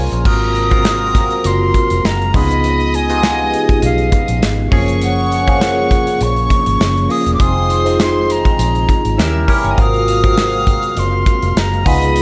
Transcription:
Already playing: C2 A#3 C#4 F4 G#4 A#4 C5 C#5 G#5 C6
0.12 A#1, closed hi-hat
0.25 G#1 C3 F#3 G#3 A#3 C4 F4 F#4 A#4 F5 A#5 D#6, kick, crash
0.55 closed hi-hat
0.70 C4 F4 F#4 A#4, kick, closed hi-hat
0.85 snare, closed hi-hat
1.15 kick, snare, closed hi-hat
1.31 closed hi-hat
1.44 F#1 C6, closed hi-hat
1.74 kick, closed hi-hat
1.90 F1, closed hi-hat
2.04 F#1 A#5, snare, closed hi-hat
2.22 closed hi-hat
2.34 C#2 C#3 F3 B3 D#4 F4 G#4 D#5 B5 D#6, kick, open hi-hat
2.51 closed hi-hat
2.64 closed hi-hat
2.80 closed hi-hat
2.94 G#5, closed hi-hat
3.09 B3 D#4 F4 G4, closed hi-hat
3.18 G#4
3.23 snare, closed hi-hat
3.54 closed hi-hat
3.69 kick, closed hi-hat
3.82 B1 F5, closed hi-hat
3.98 closed hi-hat
4.12 kick, closed hi-hat
4.28 A#1, closed hi-hat
4.43 G#1, snare, closed hi-hat
4.71 F#1 F3 A#3 C#4 G#4 C#5 C#6, kick, open hi-hat
4.88 closed hi-hat
5.02 F#5, closed hi-hat
5.32 closed hi-hat
5.47 F3 A#3 C#4 G#4, kick, closed hi-hat
5.61 snare, closed hi-hat
5.91 kick, closed hi-hat
6.07 closed hi-hat
6.21 A#1 C#6, closed hi-hat
6.36 closed hi-hat
6.50 kick, closed hi-hat
6.66 G#1, closed hi-hat
6.81 F#1, snare, closed hi-hat
6.97 closed hi-hat
7.09 A#3 C#4 F4 G#4 D#6, open hi-hat
7.26 E1, closed hi-hat
7.34 D6
7.39 F1 C3 D#3 G#3 C4 D#4 F4 G#4 C5 C6 D#6, kick, closed hi-hat
7.70 closed hi-hat
7.85 C4 D#4 F4 G#4, closed hi-hat
8.00 C6, snare, closed hi-hat
8.30 A#5, closed hi-hat
8.45 kick, closed hi-hat
8.59 A#1, closed hi-hat
8.75 closed hi-hat
8.89 kick, closed hi-hat
9.05 G#1, closed hi-hat
9.18 D#2 C#3 E3 G3 A#3 C#4 E4 G4 A#4 E5 E6, snare, closed hi-hat
9.48 C#4 E4 G4 A#4 A#5, kick, open hi-hat
9.56 B4 B5
9.64 G1 C#5 C#6, closed hi-hat
9.71 D#5 D#6
9.77 G#1 C3 F#3 G#3 C4 F4 F#4 A#4 F5 D#6 F6, kick, closed hi-hat
9.94 closed hi-hat
10.08 closed hi-hat
10.23 C4 F4 F#4 A#4, kick, closed hi-hat
10.37 snare, closed hi-hat
10.53 closed hi-hat
10.67 kick, closed hi-hat
10.83 closed hi-hat
10.97 F#1 C6, closed hi-hat
11.26 kick, closed hi-hat
11.42 F1, closed hi-hat
11.56 F#1 A#5, snare, closed hi-hat
11.73 closed hi-hat
11.85 C#2 C#3 F3 B3 D#4 F4 G#4 D#5 B5 D#6, kick, open hi-hat
12.02 closed hi-hat
12.16 closed hi-hat

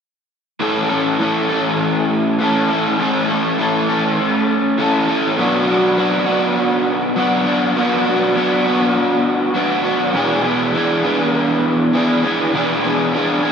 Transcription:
0.60 A2 E3 A3 C#4 A4
0.89 A3 C#4 A4
1.19 E3 A3 C#4 A4
1.49 A3 C#4 A4
2.39 E3 A3 C#4 A4
2.70 A3 C#4 A4
2.99 A2 E3 A3 C#4 A4
3.28 A3 C#4 A4
3.58 E3 A3 C#4 A4
3.89 A3 C#4 A4
4.78 E3 A3 C#4 A4
5.08 A3 C#4 A4
5.37 B2 F#3 B3 D4 F#4
5.68 B3 D4 F#4
5.97 F#3 B3 D4 F#4
6.26 B3 D4 F#4
7.16 F#3 B3 D4 F#4
7.46 B3 D4 F#4
7.76 B2 F#3 B3 D4 F#4
8.06 B3 D4 F#4
8.35 F#3 B3 D4 F#4
8.65 B3 D4 F#4
9.54 F#3 B3 D4 F#4
9.84 B3 D4 F#4
10.14 E2 B2 E3 B3 D4 G#4
10.43 E3 B3 D4 G#4
10.74 E3 B3 D4 G#4
11.03 E3 B3 D4 G#4
11.93 E3 B3 D4 G#4
12.22 E3 B3 D4 G#4
12.53 E2 B2 E3 B3 D4 G#4
12.83 E3 B3 D4 G#4
13.13 E3 B3 D4 G#4
13.43 E3 B3 D4 G#4

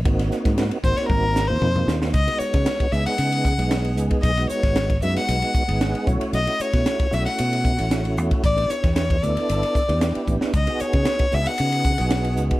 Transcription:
0.05 G#1 A#3 C4 D#4 F#4, kick, ride
0.19 snare, ride
0.32 snare, hi-hat pedal
0.45 G#2, kick, snare, ride
0.58 snare, ride
0.71 ride
0.83 G#1 A#3 C4 D#4 F#4 C5, kick, hi-hat pedal
0.96 C#5, snare, ride
1.08 G#1 A#4, kick, high tom
1.36 snare, hi-hat pedal
1.47 D#2 A#3 C4 D#4 F4 C5
1.62 F2, mid tom
1.76 mid tom
1.88 D#2, snare, hi-hat pedal
2.02 snare
2.14 C#2 D#5, kick, hi-hat pedal, ride
2.27 G#3 B3 D#4 F#4, ride
2.39 C#5, muted fingered electric bass stroke, hi-hat pedal
2.54 C#3, kick, snare, ride
2.66 snare, hi-hat pedal, ride
2.80 muted fingered electric bass stroke, kick, ride
2.92 C#2 G#3 B3 D#4 G#4 E5, snare, hi-hat pedal
3.06 F#5, snare, ride
3.18 C#3, hi-hat pedal, ride
3.32 ride
3.45 kick, hi-hat pedal
3.58 B1 G#3 B3 D#4 G#4, ride
3.71 snare, hi-hat pedal, ride
3.85 ride
3.97 C#2, hi-hat pedal
4.11 kick, ride
4.22 B1 D#5, kick, hi-hat pedal, ride
4.37 G#3 B3 D#4 F#4, ride
4.49 C#5, hi-hat pedal
4.63 G#1, kick, snare, ride
4.76 snare, hi-hat pedal, ride
4.90 kick, ride
5.02 F#2 G#3 B3 D#4 F#4 E5, hi-hat pedal
5.16 F#5, muted fingered electric bass stroke, snare, ride
5.28 B1, hi-hat pedal, ride
5.42 ride
5.54 muted fingered electric bass stroke, kick, hi-hat pedal
5.68 G#1 G#3 B3 D#4 G#4, ride
5.80 F#5, snare, hi-hat pedal, ride
5.95 ride
6.07 B1 A3 C#4 E4 F#4 C#5, kick, hi-hat pedal
6.21 ride
6.33 B1 D#5, hi-hat pedal, ride
6.46 A3 C#4 E4 F#4, ride
6.60 C#5, muted fingered electric bass stroke, hi-hat pedal
6.73 B2, kick, snare, ride
6.86 snare, hi-hat pedal, ride
7.00 muted fingered electric bass stroke, kick, ride
7.11 B1 A3 C#4 E4 F#4 E5, snare, hi-hat pedal
7.26 F#5, snare, ride
7.38 B2, hi-hat pedal, ride
7.53 ride
7.65 kick, hi-hat pedal
7.77 A1 A3 C#4 E4 F#4, ride
7.91 snare, hi-hat pedal, ride
8.05 ride
8.17 E2, hi-hat pedal
8.31 kick, ride
8.44 A1 D5, kick, hi-hat pedal, ride
8.56 B3 D4 E4 G4, ride
8.70 C#5, hi-hat pedal
8.84 E2, kick, snare, ride
8.96 C#5, snare, hi-hat pedal, ride
9.10 kick, ride
9.22 D2 B3 D4 E4 A4 D5, hi-hat pedal
9.37 muted fingered electric bass stroke, ride
9.49 G1, hi-hat pedal, ride
9.63 ride
9.75 muted fingered electric bass stroke, kick, hi-hat pedal
9.88 E2 B3 D4 E4 G4, ride
10.01 snare, hi-hat pedal, ride
10.15 muted fingered electric bass stroke, ride
10.27 A1, kick, hi-hat pedal
10.41 snare
10.54 C#2 D#5, kick, hi-hat pedal, ride
10.67 B3 D#4 F#4 G#4, ride
10.79 C#5, muted fingered electric bass stroke, hi-hat pedal
10.93 C#3, kick, ride
11.05 snare, hi-hat pedal, ride
11.19 muted fingered electric bass stroke, kick, ride
11.32 C#2 B3 D#4 F#4 G#4 E5, snare, hi-hat pedal
11.46 F#5, snare, ride
11.58 C#3, hi-hat pedal, ride
11.72 ride
11.84 kick, hi-hat pedal
11.98 B1 B3 D#4 F#4 G#4, ride
12.10 snare, hi-hat pedal, ride
12.25 ride
12.37 C#2, hi-hat pedal
12.51 kick, ride

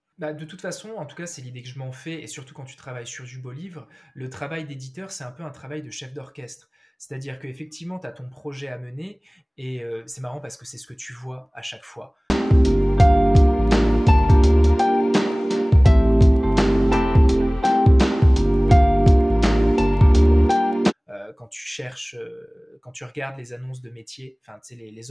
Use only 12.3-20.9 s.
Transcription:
Already playing: A3 C4 G4
12.30 A3 C4 E4 G4, clap
12.51 kick
12.64 G1 G3 A#3 D4 F4 G4 A#4, closed hi-hat
12.97 A#3 D4 F4 G4 F5, kick, closed hi-hat
13.35 A#3 D4 F4 G4, kick, closed hi-hat
13.58 A1
13.71 snare, clap, closed hi-hat
14.07 G1 A5, kick, closed hi-hat
14.29 A#3 D4 F4 G4, kick, closed hi-hat
14.42 D2 A#3 D4 F4 G4, closed hi-hat
14.64 closed hi-hat
14.79 G5, closed hi-hat
15.14 snare, clap, closed hi-hat
15.51 snare, closed hi-hat
15.72 kick
15.85 A1 A3 C4 E4 G4 E5, kick, closed hi-hat
16.21 kick, closed hi-hat
16.43 G1 A3 C4 E4 G4
16.56 A3 C4 E4 G4, snare, clap, closed hi-hat
16.92 E1 E3 C4 G4 A5, closed hi-hat
17.15 kick
17.28 E1, closed hi-hat
17.62 A3 C4 E4 G4 G5, snare, closed hi-hat
17.86 kick
18.00 A3 C4 E4 G4, snare, clap, closed hi-hat
18.22 kick
18.35 G1 G3 A#3 D4 F4 G4 A#4, closed hi-hat
18.69 A#3 D4 F4 G4 F5, kick, closed hi-hat
19.06 A#3 D4 F4 G4, kick, closed hi-hat
19.29 A1
19.42 snare, clap, closed hi-hat
19.78 G1 A5, closed hi-hat
20.00 A#3 D4 F4 G4, kick
20.14 D2 A#3 D4 F4 G4, closed hi-hat
20.49 G5, closed hi-hat
20.85 snare, clap, closed hi-hat

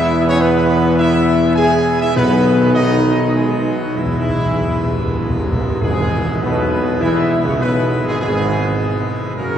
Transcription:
Already playing: E2 B2 E3 G#3 B3 E4 B4 E5
0.27 C#4 C#5
0.41 B3 B4
0.98 E4 E5
1.56 G#4 G#5
2.01 E4 E5
2.15 B1 B2 D#3 F#3 B3 D#4 B4
2.73 D#4 D#5
3.34 G#3 G#4
3.81 F#3 F#4
3.96 E2 B2 E3 G#3 E4 B4
4.05 E2
4.13 E2
4.21 E2
4.29 E2
4.37 E2
4.45 E2
4.52 E2
4.60 E2
4.68 E2
4.76 E2
4.83 E2
4.91 E2
4.99 E2
5.07 E2
5.15 E2
5.23 E2
5.30 E2
5.37 E2
5.44 E2
5.52 E2
5.61 E2
5.68 E2
5.81 G#1 E2 G#2 B2 G#3 E4 G#4 B4
6.41 B1 B2 B3 B4
7.00 E2 E3 E4 E5
7.45 C#2 C#3 C#4 C#5
7.59 B1 B2 B3 B4
8.04 G#1 G#2 G#3 G#4
8.20 G#1 G#2 G#3 G#4
9.35 F#1 F#2 C#3 F#3 A#3 C#4 F#4 A#4

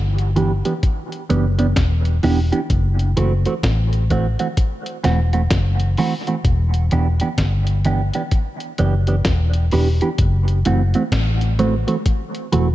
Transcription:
Already playing: G1
0.18 closed hi-hat
0.36 E3 B3 D4 G4, closed hi-hat
0.65 E3 B3 D4 G4, closed hi-hat
0.83 kick, closed hi-hat
1.12 closed hi-hat
1.30 F#1 E3 B3 D4 G4, closed hi-hat
1.58 E3 B3 D4 G4, closed hi-hat
1.76 E1, kick, snare, closed hi-hat
2.05 closed hi-hat
2.23 E1 E3 B3 D4 G4, open hi-hat
2.52 E3 B3 D4 G4, closed hi-hat
2.70 F#1, kick, closed hi-hat
2.99 closed hi-hat
3.17 F#1 E3 A3 C4 F#4, closed hi-hat
3.45 E3 A3 C4 F#4, closed hi-hat
3.63 A1, kick, snare, closed hi-hat
3.93 closed hi-hat
4.10 E3 A3 C4 F#4, kick, closed hi-hat
4.39 E3 A3 C4 F#4, closed hi-hat
4.57 kick, closed hi-hat
4.86 closed hi-hat
5.04 E1 E3 A3 C4 F#4, snare, closed hi-hat
5.33 E3 A3 C4 F#4, closed hi-hat
5.50 F#1, kick, snare, closed hi-hat
5.80 closed hi-hat
5.97 E3 A3 C4 F#4, open hi-hat
6.27 E3 A3 C4 F#4, closed hi-hat
6.45 E1, kick, closed hi-hat
6.74 closed hi-hat
6.91 E1 E3 B3 D4 G4, closed hi-hat
7.20 E3 B3 D4 G4, closed hi-hat
7.38 G1, kick, snare, closed hi-hat
7.67 closed hi-hat
7.85 E3 B3 D4 G4, closed hi-hat
8.14 E3 B3 D4 G4, closed hi-hat
8.31 kick, closed hi-hat
8.60 closed hi-hat
8.78 F#1 E3 B3 D4 G4, closed hi-hat
9.07 E3 B3 D4 G4, closed hi-hat
9.25 E1, kick, snare, closed hi-hat
9.54 closed hi-hat
9.72 E1 E3 B3 D4 G4, open hi-hat
10.01 E3 B3 D4 G4, closed hi-hat
10.18 F#1, kick, closed hi-hat
10.48 closed hi-hat
10.65 F#1 E3 A3 C4 F#4, closed hi-hat
10.94 E3 A3 C4 F#4, closed hi-hat
11.12 A1, kick, snare, closed hi-hat
11.41 closed hi-hat
11.59 E3 A3 C4 F#4, closed hi-hat
11.87 E3 A3 C4 F#4, closed hi-hat
12.06 kick, closed hi-hat
12.35 closed hi-hat
12.52 E1 E3 A3 C4 F#4, closed hi-hat

